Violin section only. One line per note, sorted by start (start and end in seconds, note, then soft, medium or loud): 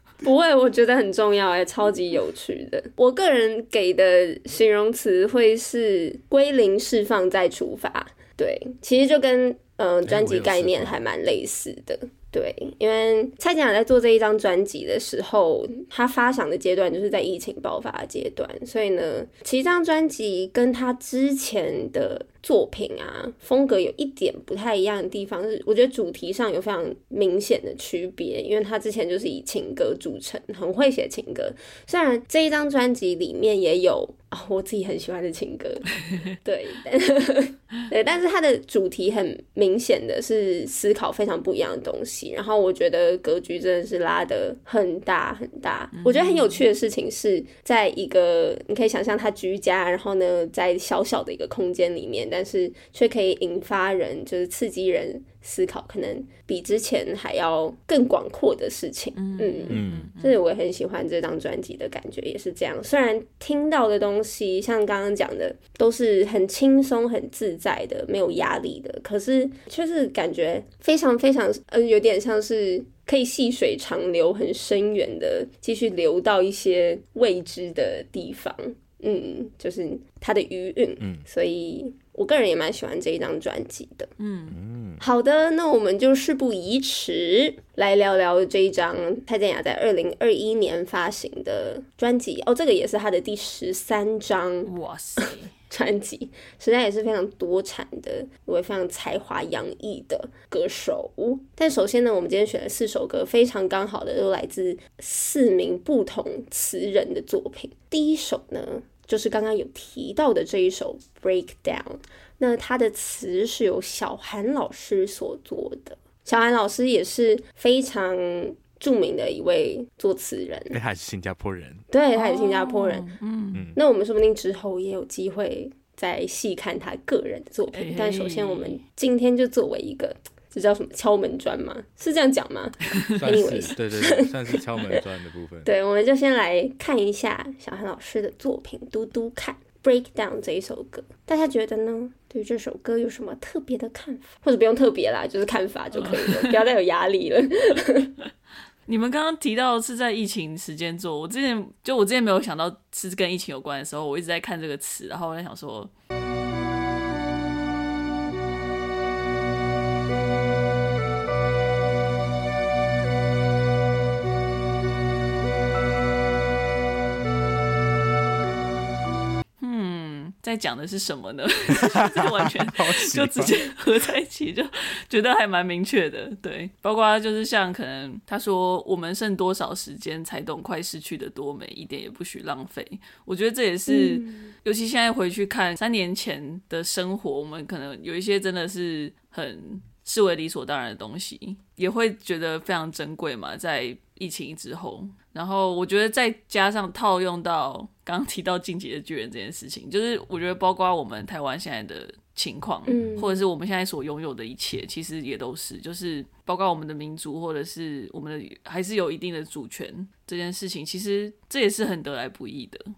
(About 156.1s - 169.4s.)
156.10 158.28 D5 soft
156.10 158.28 F#5 soft
158.32 161.24 D5 soft
158.32 161.25 F#5 soft
161.29 164.20 D5 soft
161.29 164.20 F#5 soft
164.24 167.21 D5 soft
164.24 167.21 F#5 soft
167.24 169.42 D5 soft
167.24 169.42 F#5 soft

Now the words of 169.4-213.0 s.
嗯，在讲的是什么呢？这完全就直接合在一起，就觉得还蛮明确的。对，包括就是像可能他说我们剩多少时间才懂快失去的多美，一点也不许浪费。我觉得这也是，嗯、尤其现在回去看三年前的生活，我们可能有一些真的是很视为理所当然的东西，也会觉得非常珍贵嘛。在疫情之后，然后我觉得再加上套用到刚刚提到进击的巨人这件事情，就是我觉得包括我们台湾现在的情况，嗯，或者是我们现在所拥有的一切，其实也都是，就是包括我们的民族，或者是我们的还是有一定的主权这件事情，其实这也是很得来不易的。